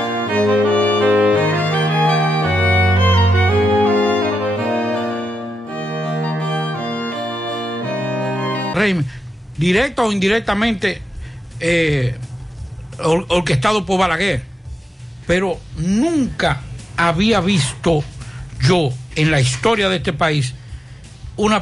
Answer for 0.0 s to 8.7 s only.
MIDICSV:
0, 0, Header, 1, 6, 480
1, 0, Start_track
1, 0, Tempo, 358852
1, 392, Time_signature, 3, 2, 24, 8
1, 11688, End_track
2, 0, Start_track
2, 0, Title_t, "Violin"
2, 0, Program_c, 0, 40
2, 0, Note_on_c, 0, 77, 86
2, 397, Note_off_c, 0, 77, 0
2, 405, Note_on_c, 0, 75, 109
2, 633, Note_off_c, 0, 75, 0
2, 647, Note_on_c, 0, 72, 95
2, 873, Note_off_c, 0, 72, 0
2, 896, Note_on_c, 0, 74, 113
2, 1365, Note_on_c, 0, 72, 94
2, 1385, Note_off_c, 0, 74, 0
2, 1831, Note_on_c, 0, 75, 110
2, 1851, Note_off_c, 0, 72, 0
2, 2067, Note_off_c, 0, 75, 0
2, 2086, Note_on_c, 0, 77, 99
2, 2322, Note_on_c, 0, 79, 111
2, 2342, Note_off_c, 0, 77, 0
2, 2536, Note_off_c, 0, 79, 0
2, 2544, Note_on_c, 0, 80, 109
2, 2801, Note_on_c, 0, 79, 91
2, 2821, Note_off_c, 0, 80, 0
2, 3269, Note_off_c, 0, 79, 0
2, 3279, Note_on_c, 0, 78, 109
2, 3973, Note_off_c, 0, 78, 0
2, 3995, Note_on_c, 0, 84, 104
2, 4242, Note_on_c, 0, 82, 92
2, 4262, Note_off_c, 0, 84, 0
2, 4462, Note_off_c, 0, 82, 0
2, 4470, Note_on_c, 0, 78, 105
2, 4698, Note_off_c, 0, 78, 0
2, 4723, Note_on_c, 0, 80, 90
2, 5174, Note_on_c, 0, 77, 102
2, 5194, Note_off_c, 0, 80, 0
2, 5674, Note_on_c, 0, 75, 70
2, 5694, Note_off_c, 0, 77, 0
2, 5799, Note_on_c, 0, 74, 78
2, 5819, Note_off_c, 0, 75, 0
2, 5884, Note_off_c, 0, 74, 0
2, 5892, Note_on_c, 0, 72, 86
2, 6135, Note_off_c, 0, 72, 0
2, 6144, Note_on_c, 0, 75, 83
2, 6640, Note_on_c, 0, 74, 66
2, 6660, Note_off_c, 0, 75, 0
2, 6734, Note_on_c, 0, 75, 57
2, 6754, Note_off_c, 0, 74, 0
2, 6821, Note_on_c, 0, 74, 59
2, 6841, Note_off_c, 0, 75, 0
2, 7117, Note_off_c, 0, 74, 0
2, 7606, Note_on_c, 0, 75, 78
2, 8275, Note_off_c, 0, 75, 0
2, 8337, Note_on_c, 0, 82, 80
2, 8430, Note_off_c, 0, 82, 0
2, 8571, Note_on_c, 0, 79, 77
2, 9036, Note_off_c, 0, 79, 0
2, 9060, Note_on_c, 0, 77, 74
2, 9529, Note_on_c, 0, 74, 88
2, 9549, Note_off_c, 0, 77, 0
2, 10473, Note_off_c, 0, 74, 0
2, 10481, Note_on_c, 0, 75, 81
2, 11182, Note_off_c, 0, 75, 0
2, 11202, Note_on_c, 0, 84, 87
2, 11431, Note_on_c, 0, 82, 87
2, 11451, Note_off_c, 0, 84, 0
2, 11688, Note_off_c, 0, 82, 0
2, 11688, End_track
3, 0, Start_track
3, 0, Title_t, "Cor anglais"
3, 0, Program_c, 1, 69
3, 0, Note_on_c, 1, 65, 85
3, 382, Note_off_c, 1, 65, 0
3, 389, Note_on_c, 1, 63, 98
3, 497, Note_off_c, 1, 63, 0
3, 632, Note_on_c, 1, 60, 91
3, 853, Note_off_c, 1, 60, 0
3, 861, Note_on_c, 1, 62, 82
3, 1334, Note_off_c, 1, 62, 0
3, 1347, Note_on_c, 1, 60, 100
3, 1822, Note_on_c, 1, 63, 89
3, 1842, Note_off_c, 1, 60, 0
3, 2034, Note_off_c, 1, 63, 0
3, 2042, Note_on_c, 1, 65, 87
3, 2154, Note_off_c, 1, 65, 0
3, 2292, Note_on_c, 1, 67, 90
3, 2522, Note_off_c, 1, 67, 0
3, 2530, Note_on_c, 1, 68, 82
3, 2761, Note_off_c, 1, 68, 0
3, 2769, Note_on_c, 1, 67, 88
3, 3271, Note_on_c, 1, 66, 90
3, 3291, Note_off_c, 1, 67, 0
3, 3986, Note_on_c, 1, 72, 88
3, 4006, Note_off_c, 1, 66, 0
3, 4210, Note_on_c, 1, 70, 84
3, 4230, Note_off_c, 1, 72, 0
3, 4453, Note_off_c, 1, 70, 0
3, 4462, Note_on_c, 1, 66, 85
3, 4670, Note_on_c, 1, 68, 79
3, 4690, Note_off_c, 1, 66, 0
3, 5170, Note_on_c, 1, 65, 84
3, 5190, Note_off_c, 1, 68, 0
3, 5644, Note_on_c, 1, 63, 72
3, 5664, Note_off_c, 1, 65, 0
3, 5761, Note_off_c, 1, 63, 0
3, 5769, Note_on_c, 1, 62, 66
3, 5826, Note_off_c, 1, 62, 0
3, 5881, Note_on_c, 1, 60, 68
3, 6120, Note_off_c, 1, 60, 0
3, 6128, Note_on_c, 1, 63, 75
3, 6632, Note_on_c, 1, 62, 60
3, 6652, Note_off_c, 1, 63, 0
3, 7117, Note_off_c, 1, 62, 0
3, 7605, Note_on_c, 1, 67, 56
3, 8512, Note_off_c, 1, 67, 0
3, 8566, Note_on_c, 1, 67, 58
3, 9027, Note_on_c, 1, 65, 53
3, 9047, Note_off_c, 1, 67, 0
3, 9512, Note_off_c, 1, 65, 0
3, 9523, Note_on_c, 1, 65, 61
3, 10485, Note_on_c, 1, 63, 60
3, 10505, Note_off_c, 1, 65, 0
3, 11688, Note_off_c, 1, 63, 0
3, 11688, End_track
4, 0, Start_track
4, 0, Title_t, "Harpsichord"
4, 0, Program_c, 2, 6
4, 0, Note_on_c, 2, 46, 66
4, 0, Note_on_c, 2, 58, 65
4, 0, Note_on_c, 2, 62, 63
4, 341, Note_off_c, 2, 46, 0
4, 354, Note_on_c, 2, 56, 67
4, 366, Note_off_c, 2, 58, 0
4, 369, Note_on_c, 2, 60, 61
4, 373, Note_off_c, 2, 62, 0
4, 406, Note_on_c, 2, 44, 68
4, 1294, Note_off_c, 2, 56, 0
4, 1305, Note_off_c, 2, 60, 0
4, 1310, Note_on_c, 2, 56, 61
4, 1321, Note_on_c, 2, 60, 64
4, 1778, Note_off_c, 2, 44, 0
4, 1780, Note_on_c, 2, 58, 66
4, 1791, Note_off_c, 2, 56, 0
4, 1793, Note_on_c, 2, 63, 66
4, 1797, Note_off_c, 2, 60, 0
4, 1826, Note_on_c, 2, 51, 66
4, 2716, Note_off_c, 2, 58, 0
4, 2732, Note_on_c, 2, 58, 63
4, 2735, Note_off_c, 2, 63, 0
4, 2752, Note_on_c, 2, 63, 60
4, 3187, Note_off_c, 2, 58, 0
4, 3203, Note_on_c, 2, 58, 61
4, 3206, Note_off_c, 2, 51, 0
4, 3215, Note_on_c, 2, 61, 58
4, 3230, Note_off_c, 2, 63, 0
4, 3247, Note_on_c, 2, 42, 68
4, 4624, Note_off_c, 2, 58, 0
4, 4630, Note_off_c, 2, 61, 0
4, 4636, Note_off_c, 2, 42, 0
4, 4641, Note_on_c, 2, 56, 55
4, 4656, Note_on_c, 2, 60, 60
4, 4689, Note_on_c, 2, 44, 63
4, 6072, Note_off_c, 2, 56, 0
4, 6080, Note_off_c, 2, 60, 0
4, 6087, Note_off_c, 2, 44, 0
4, 6100, Note_on_c, 2, 58, 53
4, 6112, Note_on_c, 2, 65, 50
4, 6132, Note_on_c, 2, 46, 53
4, 6565, Note_off_c, 2, 58, 0
4, 6581, Note_on_c, 2, 58, 43
4, 6585, Note_off_c, 2, 65, 0
4, 6601, Note_on_c, 2, 65, 46
4, 7300, Note_off_c, 2, 46, 0
4, 7547, Note_off_c, 2, 58, 0
4, 7557, Note_off_c, 2, 65, 0
4, 7585, Note_on_c, 2, 51, 54
4, 8070, Note_on_c, 2, 58, 43
4, 8078, Note_on_c, 2, 63, 44
4, 8421, Note_off_c, 2, 58, 0
4, 8426, Note_off_c, 2, 63, 0
4, 8561, Note_on_c, 2, 58, 49
4, 8565, Note_on_c, 2, 63, 54
4, 8907, Note_off_c, 2, 58, 0
4, 8909, Note_off_c, 2, 63, 0
4, 8981, Note_off_c, 2, 51, 0
4, 9039, Note_on_c, 2, 46, 50
4, 9525, Note_on_c, 2, 58, 42
4, 9535, Note_on_c, 2, 62, 45
4, 9538, Note_on_c, 2, 65, 47
4, 9867, Note_off_c, 2, 58, 0
4, 9874, Note_off_c, 2, 62, 0
4, 9876, Note_off_c, 2, 65, 0
4, 9994, Note_on_c, 2, 58, 49
4, 9998, Note_on_c, 2, 62, 49
4, 10002, Note_on_c, 2, 65, 54
4, 10340, Note_off_c, 2, 58, 0
4, 10342, Note_off_c, 2, 62, 0
4, 10345, Note_off_c, 2, 65, 0
4, 10421, Note_off_c, 2, 46, 0
4, 10479, Note_on_c, 2, 48, 55
4, 10975, Note_on_c, 2, 60, 44
4, 10980, Note_on_c, 2, 63, 47
4, 11312, Note_off_c, 2, 60, 0
4, 11315, Note_off_c, 2, 63, 0
4, 11448, Note_on_c, 2, 60, 52
4, 11457, Note_on_c, 2, 63, 55
4, 11688, Note_off_c, 2, 48, 0
4, 11688, Note_off_c, 2, 60, 0
4, 11688, Note_off_c, 2, 63, 0
4, 11688, End_track
5, 0, Start_track
5, 0, Title_t, "Trombone"
5, 0, Program_c, 3, 57
5, 0, Note_on_c, 3, 58, 69
5, 396, Note_on_c, 3, 60, 72
5, 416, Note_off_c, 3, 58, 0
5, 873, Note_on_c, 3, 65, 67
5, 894, Note_off_c, 3, 60, 0
5, 1352, Note_on_c, 3, 63, 75
5, 1372, Note_off_c, 3, 65, 0
5, 1826, Note_off_c, 3, 63, 0
5, 1836, Note_on_c, 3, 58, 72
5, 2732, Note_off_c, 3, 58, 0
5, 2795, Note_on_c, 3, 58, 72
5, 3257, Note_off_c, 3, 58, 0
5, 3264, Note_on_c, 3, 58, 74
5, 4200, Note_off_c, 3, 58, 0
5, 4215, Note_on_c, 3, 58, 75
5, 4685, Note_off_c, 3, 58, 0
5, 4699, Note_on_c, 3, 60, 73
5, 5606, Note_off_c, 3, 60, 0
5, 5657, Note_on_c, 3, 60, 63
5, 6130, Note_on_c, 3, 58, 60
5, 6150, Note_off_c, 3, 60, 0
5, 6619, Note_off_c, 3, 58, 0
5, 6627, Note_on_c, 3, 58, 61
5, 7342, Note_off_c, 3, 58, 0
5, 7587, Note_on_c, 3, 58, 57
5, 8503, Note_off_c, 3, 58, 0
5, 8550, Note_on_c, 3, 58, 59
5, 9026, Note_off_c, 3, 58, 0
5, 9038, Note_on_c, 3, 58, 56
5, 9505, Note_off_c, 3, 58, 0
5, 9513, Note_on_c, 3, 58, 59
5, 10460, Note_on_c, 3, 55, 65
5, 10480, Note_off_c, 3, 58, 0
5, 11688, Note_off_c, 3, 55, 0
5, 11688, End_track
6, 0, Start_track
6, 0, Title_t, "Cello"
6, 0, Program_c, 4, 42
6, 0, Note_on_c, 4, 46, 77
6, 386, Note_off_c, 4, 46, 0
6, 394, Note_on_c, 4, 44, 78
6, 1797, Note_off_c, 4, 44, 0
6, 1824, Note_on_c, 4, 51, 79
6, 3261, Note_on_c, 4, 42, 80
6, 3281, Note_off_c, 4, 51, 0
6, 4685, Note_off_c, 4, 42, 0
6, 4693, Note_on_c, 4, 44, 76
6, 6090, Note_off_c, 4, 44, 0
6, 6144, Note_on_c, 4, 46, 64
6, 7335, Note_off_c, 4, 46, 0
6, 7594, Note_on_c, 4, 51, 62
6, 9040, Note_on_c, 4, 46, 58
6, 9060, Note_off_c, 4, 51, 0
6, 10472, Note_on_c, 4, 48, 68
6, 10492, Note_off_c, 4, 46, 0
6, 11688, Note_off_c, 4, 48, 0
6, 11688, End_track
0, 0, End_of_file